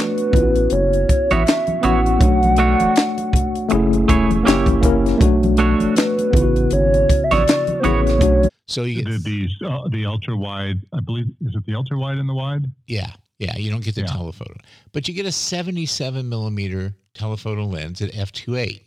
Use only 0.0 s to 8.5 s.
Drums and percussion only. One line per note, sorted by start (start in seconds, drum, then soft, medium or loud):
0.18 closed hi-hat soft
0.33 kick medium
0.33 closed hi-hat medium
0.33 low conga medium
0.56 closed hi-hat soft
0.70 closed hi-hat medium
0.93 closed hi-hat soft
1.09 kick medium
1.09 closed hi-hat medium
1.31 closed hi-hat soft
1.31 high conga medium
1.46 snare loud
1.46 clap medium
1.46 closed hi-hat medium
1.46 muted conga soft
1.67 closed hi-hat soft
1.67 muted conga soft
1.67 high conga medium
1.83 closed hi-hat medium
1.83 low conga medium
2.06 closed hi-hat soft
2.21 kick loud
2.21 closed hi-hat medium
2.21 muted conga soft
2.43 closed hi-hat soft
2.43 high conga medium
2.56 closed hi-hat medium
2.80 closed hi-hat soft
2.80 high conga medium
2.96 snare loud
2.96 clap medium
2.96 closed hi-hat medium
3.18 closed hi-hat medium
3.18 muted conga soft
3.33 kick medium
3.33 closed hi-hat medium
3.33 low conga medium
3.55 closed hi-hat soft
3.69 closed hi-hat medium
3.69 muted conga soft
3.93 closed hi-hat soft
3.93 muted conga soft
4.09 kick medium
4.09 closed hi-hat medium
4.31 closed hi-hat soft
4.31 high conga medium
4.46 snare loud
4.46 clap medium
4.46 closed hi-hat medium
4.46 muted conga soft
4.66 kick medium
4.66 closed hi-hat soft
4.66 high conga medium
4.83 kick medium
4.83 closed hi-hat medium
4.83 low conga medium
5.06 snare soft
5.06 closed hi-hat soft
5.21 kick loud
5.21 closed hi-hat medium
5.21 muted conga soft
5.43 closed hi-hat soft
5.43 muted conga soft
5.43 high conga medium
5.57 closed hi-hat medium
5.80 closed hi-hat soft
5.80 high conga medium
5.95 snare loud
5.95 clap medium
5.95 closed hi-hat medium
5.95 muted conga soft
6.18 closed hi-hat medium
6.18 muted conga soft
6.33 kick medium
6.33 closed hi-hat medium
6.33 low conga medium
6.56 closed hi-hat soft
6.70 closed hi-hat medium
6.70 muted conga soft
6.94 closed hi-hat soft
6.94 muted conga soft
7.09 kick medium
7.09 closed hi-hat medium
7.31 snare soft
7.31 closed hi-hat soft
7.31 high conga medium
7.48 snare loud
7.48 clap medium
7.48 closed hi-hat medium
7.67 closed hi-hat soft
7.67 muted conga soft
7.67 high conga medium
7.84 closed hi-hat medium
7.84 low conga medium
8.07 snare soft
8.07 closed hi-hat soft
8.21 kick loud
8.21 closed hi-hat medium
8.21 low conga medium
8.43 closed hi-hat soft
8.43 muted conga soft
8.43 high conga medium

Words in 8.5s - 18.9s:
So you get the the, uh, the ultra wide. I believe is it the ultra wide and the wide? Yeah, yeah, you don't get the yeah. telephoto, but you get a 77 millimeter telephoto lens at f2.8.